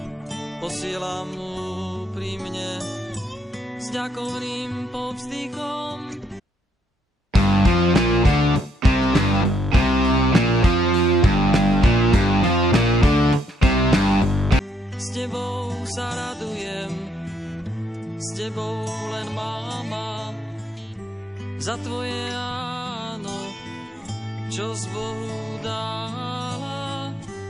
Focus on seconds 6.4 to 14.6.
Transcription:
7.35 G1 G2, kick, open hi-hat
7.65 F2 F3, kick, open hi-hat
7.95 A#1 A#2, snare, open hi-hat
8.25 D2 D3, kick, open hi-hat
8.56 muted picked electric bass stroke, muted overdriven electric guitar stroke, open hi-hat
8.85 C2 C3, kick, open hi-hat
9.01 snare
9.14 G1 G2, snare, open hi-hat
9.44 G1 G2, open hi-hat
9.74 C2 C3, kick, open hi-hat
10.05 open hi-hat
10.34 A#1 A#2, snare, open hi-hat
10.64 F2 F3, kick, open hi-hat
10.94 open hi-hat
11.23 G1 G2, kick, open hi-hat
11.53 snare, open hi-hat
11.83 A#1 A#2, kick, open hi-hat
12.12 G1 G2, kick, open hi-hat
12.42 F2 F3, open hi-hat
12.73 A#1 A#2, snare, open hi-hat
13.02 D2 D3, kick, open hi-hat
13.33 muted picked electric bass stroke, muted overdriven electric guitar stroke, open hi-hat
13.48 snare
13.62 C2 C3, kick, open hi-hat
13.92 G1 G2, snare, open hi-hat
14.22 G1 G2, open hi-hat
14.52 C2 C3, kick, open hi-hat

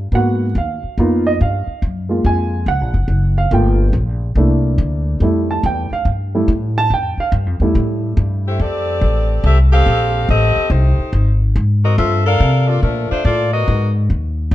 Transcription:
Already playing: G2
0.12 G#2 A#3 B3 F#4 F#5
0.55 D#2 F5
0.83 muted upright bass stroke
0.98 F2 A#3 B3 D#4 F4
1.27 D#5
1.41 G2 F5
1.67 muted upright bass stroke
1.82 F#2
2.09 G#3 A#3 F4
2.24 F2 G#5
2.66 C#2 F#5
2.81 A#1
2.94 F#1
3.08 F#1
3.38 F5
3.51 G1 A3 A#3 F4 G5
3.93 A#1
4.35 C2 A3 A#3 D4 E4
4.78 D2
5.20 F2 G3 A3 E4
5.51 A5
5.63 E2 G5
5.91 F5, muted upright bass stroke
6.05 G2
6.35 G3 A3 E4
6.48 A2
6.78 A5
6.90 F2 G5
7.17 F5, muted upright bass stroke
7.32 G2
7.46 F2
7.60 E2 G3 A3 E4
7.75 A2
8.17 G2
8.48 A3 E4 G4 C5
8.59 F2 C4 G4 A4 D5
9.01 A1
9.44 C2 C4 G4 A4 E5
9.73 C4 G4 A4 F5
9.86 A#1
10.29 A1 C4 G4 A4 D#5
10.56 muted upright bass stroke
10.70 C2 A3 D#4 G4 C5
10.98 muted upright bass stroke
11.13 G#1
11.56 G#2
11.84 C4 F#4 A#4 D#5
11.98 G2 C4 F4 A4 E5
12.26 D4 A4 A#4 F5
12.40 C3
12.68 A#3 F4 A4 D5
12.83 A#2 F3 A3 D4 A#4
13.11 A3 D4 F4 C5, muted upright bass stroke
13.25 A2 A#3 F4 A4 D5
13.53 B3 F#4 A#4 D#5
13.68 G#2
14.10 D#2
14.51 C#2

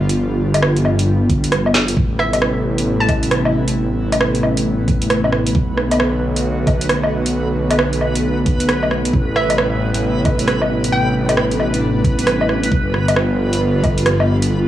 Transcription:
Already playing: G1 D3 F3 G3 B3 F4
0.09 closed hi-hat
0.54 closed hi-hat, low woodblock
0.63 cross-stick
0.76 closed hi-hat
0.85 low woodblock
0.99 closed hi-hat
1.30 kick, closed hi-hat
1.44 closed hi-hat
1.52 cross-stick, closed hi-hat
1.66 low woodblock
1.74 snare
1.88 closed hi-hat
1.96 A1 C3 A3 B3 E4 B4, kick
2.19 E5, cross-stick
2.33 closed hi-hat, low woodblock
2.42 cross-stick
2.78 closed hi-hat
3.00 A5
3.09 kick, closed hi-hat, low woodblock
3.23 closed hi-hat
3.31 cross-stick, closed hi-hat
3.45 low woodblock
3.68 closed hi-hat
4.12 closed hi-hat, low woodblock
4.21 cross-stick
4.35 closed hi-hat
4.43 low woodblock
4.57 closed hi-hat
4.88 kick, closed hi-hat
5.02 closed hi-hat
5.10 cross-stick, closed hi-hat
5.24 low woodblock
5.32 cross-stick
5.47 closed hi-hat
5.54 B1 D3 F#3 F#4, kick
5.77 cross-stick
5.91 closed hi-hat, low woodblock
6.00 cross-stick
6.36 closed hi-hat
6.67 kick, closed hi-hat, low woodblock
6.81 closed hi-hat
6.89 cross-stick, closed hi-hat
7.03 low woodblock
7.26 closed hi-hat
7.71 closed hi-hat, low woodblock
7.79 cross-stick
7.93 closed hi-hat
8.01 low woodblock
8.15 closed hi-hat
8.46 kick, closed hi-hat
8.60 closed hi-hat
8.69 cross-stick, closed hi-hat
8.83 low woodblock
8.91 cross-stick
9.05 closed hi-hat
9.13 A1 C3 G3 B3 E4, kick
9.36 E5, cross-stick
9.50 closed hi-hat, low woodblock
9.58 cross-stick
9.94 closed hi-hat
10.25 kick, closed hi-hat, low woodblock
10.39 closed hi-hat
10.48 cross-stick, closed hi-hat
10.62 low woodblock
10.84 closed hi-hat
10.92 D4 G5
11.29 closed hi-hat, low woodblock
11.37 cross-stick
11.51 closed hi-hat
11.60 low woodblock
11.74 closed hi-hat
12.04 kick, closed hi-hat
12.19 closed hi-hat
12.27 cross-stick, closed hi-hat
12.41 low woodblock
12.49 cross-stick
12.63 closed hi-hat
12.71 G1 D3 F3 F4, kick
12.94 cross-stick
13.08 closed hi-hat, low woodblock
13.16 cross-stick
13.53 closed hi-hat
13.84 kick, closed hi-hat, low woodblock
13.98 closed hi-hat
14.06 cross-stick, closed hi-hat
14.20 low woodblock
14.42 closed hi-hat

